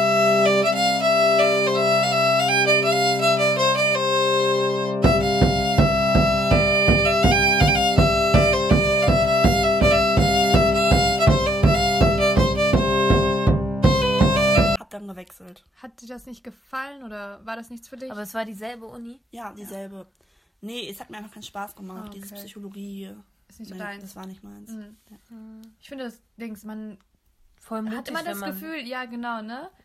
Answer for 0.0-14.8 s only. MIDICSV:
0, 0, Header, 1, 4, 480
1, 0, Start_track
1, 0, Key_signature, 0, "major"
1, 0, Tempo, 366524
1, 830, Time_signature, 3, 2, 24, 8
1, 19326, End_track
2, 0, Start_track
2, 0, Title_t, "Fiddle"
2, 0, Program_c, 0, 110
2, 0, Note_on_c, 0, 76, 86
2, 596, Note_on_c, 0, 74, 76
2, 615, Note_off_c, 0, 76, 0
2, 828, Note_off_c, 0, 74, 0
2, 836, Note_on_c, 0, 76, 82
2, 945, Note_off_c, 0, 76, 0
2, 966, Note_on_c, 0, 77, 84
2, 1295, Note_off_c, 0, 77, 0
2, 1337, Note_on_c, 0, 76, 85
2, 1818, Note_on_c, 0, 74, 76
2, 1837, Note_off_c, 0, 76, 0
2, 2184, Note_on_c, 0, 72, 69
2, 2204, Note_off_c, 0, 74, 0
2, 2298, Note_on_c, 0, 76, 89
2, 2317, Note_off_c, 0, 72, 0
2, 2657, Note_on_c, 0, 77, 82
2, 2676, Note_off_c, 0, 76, 0
2, 2776, Note_on_c, 0, 76, 90
2, 2796, Note_off_c, 0, 77, 0
2, 3136, Note_on_c, 0, 77, 79
2, 3155, Note_off_c, 0, 76, 0
2, 3248, Note_on_c, 0, 79, 90
2, 3268, Note_off_c, 0, 77, 0
2, 3483, Note_off_c, 0, 79, 0
2, 3493, Note_on_c, 0, 74, 85
2, 3710, Note_off_c, 0, 74, 0
2, 3717, Note_on_c, 0, 76, 89
2, 3840, Note_on_c, 0, 77, 92
2, 3859, Note_off_c, 0, 76, 0
2, 4194, Note_off_c, 0, 77, 0
2, 4202, Note_on_c, 0, 76, 88
2, 4424, Note_off_c, 0, 76, 0
2, 4430, Note_on_c, 0, 74, 80
2, 4658, Note_off_c, 0, 74, 0
2, 4688, Note_on_c, 0, 72, 84
2, 4908, Note_off_c, 0, 72, 0
2, 4933, Note_on_c, 0, 74, 72
2, 5170, Note_on_c, 0, 72, 81
2, 5190, Note_off_c, 0, 74, 0
2, 6367, Note_off_c, 0, 72, 0
2, 6588, Note_on_c, 0, 76, 89
2, 6818, Note_off_c, 0, 76, 0
2, 6842, Note_on_c, 0, 77, 81
2, 7569, Note_on_c, 0, 76, 79
2, 7588, Note_off_c, 0, 77, 0
2, 8524, Note_on_c, 0, 74, 87
2, 8543, Note_off_c, 0, 76, 0
2, 9237, Note_on_c, 0, 76, 83
2, 9256, Note_off_c, 0, 74, 0
2, 9466, Note_on_c, 0, 77, 91
2, 9485, Note_off_c, 0, 76, 0
2, 9582, Note_on_c, 0, 79, 94
2, 9602, Note_off_c, 0, 77, 0
2, 9958, Note_on_c, 0, 77, 90
2, 9977, Note_off_c, 0, 79, 0
2, 10055, Note_on_c, 0, 79, 76
2, 10075, Note_off_c, 0, 77, 0
2, 10150, Note_on_c, 0, 77, 92
2, 10170, Note_off_c, 0, 79, 0
2, 10434, Note_off_c, 0, 77, 0
2, 10442, Note_on_c, 0, 76, 86
2, 10924, Note_on_c, 0, 74, 89
2, 10944, Note_off_c, 0, 76, 0
2, 11171, Note_on_c, 0, 72, 75
2, 11191, Note_off_c, 0, 74, 0
2, 11393, Note_on_c, 0, 74, 82
2, 11413, Note_off_c, 0, 72, 0
2, 11820, Note_on_c, 0, 77, 61
2, 11839, Note_off_c, 0, 74, 0
2, 11889, Note_on_c, 0, 76, 82
2, 11909, Note_off_c, 0, 77, 0
2, 12119, Note_off_c, 0, 76, 0
2, 12127, Note_on_c, 0, 76, 79
2, 12364, Note_on_c, 0, 77, 89
2, 12384, Note_off_c, 0, 76, 0
2, 12614, Note_on_c, 0, 76, 76
2, 12634, Note_off_c, 0, 77, 0
2, 12849, Note_off_c, 0, 76, 0
2, 12854, Note_on_c, 0, 74, 81
2, 12976, Note_on_c, 0, 76, 90
2, 12996, Note_off_c, 0, 74, 0
2, 13330, Note_off_c, 0, 76, 0
2, 13341, Note_on_c, 0, 77, 84
2, 13806, Note_on_c, 0, 76, 88
2, 13826, Note_off_c, 0, 77, 0
2, 14044, Note_off_c, 0, 76, 0
2, 14063, Note_on_c, 0, 76, 77
2, 14291, Note_on_c, 0, 77, 87
2, 14311, Note_off_c, 0, 76, 0
2, 14646, Note_off_c, 0, 77, 0
2, 14662, Note_on_c, 0, 76, 78
2, 14764, Note_off_c, 0, 76, 0
2, 14778, Note_on_c, 0, 72, 71
2, 15011, Note_on_c, 0, 74, 69
2, 15031, Note_off_c, 0, 72, 0
2, 15239, Note_off_c, 0, 74, 0
2, 15247, Note_on_c, 0, 76, 89
2, 15377, Note_on_c, 0, 77, 89
2, 15396, Note_off_c, 0, 76, 0
2, 15722, Note_on_c, 0, 76, 78
2, 15742, Note_off_c, 0, 77, 0
2, 15960, Note_off_c, 0, 76, 0
2, 15971, Note_on_c, 0, 74, 74
2, 16188, Note_off_c, 0, 74, 0
2, 16201, Note_on_c, 0, 72, 67
2, 16422, Note_off_c, 0, 72, 0
2, 16460, Note_on_c, 0, 74, 71
2, 16672, Note_off_c, 0, 74, 0
2, 16698, Note_on_c, 0, 72, 69
2, 17592, Note_off_c, 0, 72, 0
2, 18122, Note_on_c, 0, 72, 85
2, 18355, Note_on_c, 0, 71, 76
2, 18375, Note_off_c, 0, 72, 0
2, 18582, Note_on_c, 0, 72, 83
2, 18601, Note_off_c, 0, 71, 0
2, 18809, Note_on_c, 0, 74, 91
2, 18829, Note_off_c, 0, 72, 0
2, 19057, Note_on_c, 0, 76, 91
2, 19076, Note_off_c, 0, 74, 0
2, 19326, Note_off_c, 0, 76, 0
2, 19326, End_track
3, 0, Start_track
3, 0, Title_t, "Harmonium"
3, 0, Program_c, 1, 20
3, 0, Note_on_c, 1, 48, 57
3, 0, Note_on_c, 1, 55, 61
3, 810, Note_off_c, 1, 48, 0
3, 813, Note_off_c, 1, 55, 0
3, 830, Note_on_c, 1, 48, 58
3, 833, Note_on_c, 1, 55, 53
3, 6587, Note_off_c, 1, 48, 0
3, 6588, Note_off_c, 1, 55, 0
3, 6607, Note_on_c, 1, 48, 60
3, 6608, Note_on_c, 1, 55, 59
3, 12344, Note_off_c, 1, 55, 0
3, 12348, Note_off_c, 1, 48, 0
3, 12363, Note_on_c, 1, 55, 56
3, 12368, Note_on_c, 1, 48, 57
3, 18103, Note_off_c, 1, 55, 0
3, 18107, Note_off_c, 1, 48, 0
3, 18123, Note_on_c, 1, 55, 61
3, 18126, Note_on_c, 1, 48, 62
3, 19326, Note_off_c, 1, 48, 0
3, 19326, Note_off_c, 1, 55, 0
3, 19326, End_track
4, 0, Start_track
4, 0, Title_t, "Frame drum"
4, 6603, Note_on_c, 9, 64, 84
4, 6734, Note_off_c, 9, 64, 0
4, 7091, Note_on_c, 9, 64, 78
4, 7222, Note_off_c, 9, 64, 0
4, 7329, Note_on_c, 9, 64, 24
4, 7460, Note_off_c, 9, 64, 0
4, 7571, Note_on_c, 9, 64, 81
4, 7702, Note_off_c, 9, 64, 0
4, 8052, Note_on_c, 9, 64, 71
4, 8183, Note_off_c, 9, 64, 0
4, 8528, Note_on_c, 9, 64, 71
4, 8659, Note_off_c, 9, 64, 0
4, 8775, Note_on_c, 9, 64, 23
4, 8906, Note_off_c, 9, 64, 0
4, 9009, Note_on_c, 9, 64, 74
4, 9140, Note_off_c, 9, 64, 0
4, 9482, Note_on_c, 9, 64, 70
4, 9613, Note_off_c, 9, 64, 0
4, 9967, Note_on_c, 9, 64, 68
4, 10098, Note_off_c, 9, 64, 0
4, 10199, Note_on_c, 9, 64, 24
4, 10330, Note_off_c, 9, 64, 0
4, 10448, Note_on_c, 9, 64, 78
4, 10579, Note_off_c, 9, 64, 0
4, 10921, Note_on_c, 9, 64, 82
4, 11052, Note_off_c, 9, 64, 0
4, 11404, Note_on_c, 9, 64, 75
4, 11535, Note_off_c, 9, 64, 0
4, 11655, Note_on_c, 9, 64, 25
4, 11786, Note_off_c, 9, 64, 0
4, 11888, Note_on_c, 9, 64, 74
4, 12019, Note_off_c, 9, 64, 0
4, 12138, Note_on_c, 9, 64, 22
4, 12269, Note_off_c, 9, 64, 0
4, 12365, Note_on_c, 9, 64, 77
4, 12496, Note_off_c, 9, 64, 0
4, 12850, Note_on_c, 9, 64, 69
4, 12981, Note_off_c, 9, 64, 0
4, 13088, Note_on_c, 9, 64, 25
4, 13219, Note_off_c, 9, 64, 0
4, 13317, Note_on_c, 9, 64, 71
4, 13448, Note_off_c, 9, 64, 0
4, 13800, Note_on_c, 9, 64, 74
4, 13931, Note_off_c, 9, 64, 0
4, 14289, Note_on_c, 9, 64, 77
4, 14420, Note_off_c, 9, 64, 0
4, 14534, Note_on_c, 9, 64, 26
4, 14665, Note_off_c, 9, 64, 0
4, 14761, Note_on_c, 9, 64, 82
4, 14892, Note_off_c, 9, 64, 0
4, 15234, Note_on_c, 9, 64, 90
4, 15365, Note_off_c, 9, 64, 0
4, 15726, Note_on_c, 9, 64, 77
4, 15857, Note_off_c, 9, 64, 0
4, 15966, Note_on_c, 9, 64, 25
4, 16097, Note_off_c, 9, 64, 0
4, 16195, Note_on_c, 9, 64, 78
4, 16326, Note_off_c, 9, 64, 0
4, 16675, Note_on_c, 9, 64, 70
4, 16806, Note_off_c, 9, 64, 0
4, 17157, Note_on_c, 9, 64, 71
4, 17288, Note_off_c, 9, 64, 0
4, 17405, Note_on_c, 9, 64, 24
4, 17536, Note_off_c, 9, 64, 0
4, 17638, Note_on_c, 9, 64, 76
4, 17769, Note_off_c, 9, 64, 0
4, 18125, Note_on_c, 9, 64, 83
4, 18256, Note_off_c, 9, 64, 0
4, 18604, Note_on_c, 9, 64, 77
4, 18735, Note_off_c, 9, 64, 0
4, 19088, Note_on_c, 9, 64, 79
4, 19219, Note_off_c, 9, 64, 0
4, 19326, End_track
0, 0, End_of_file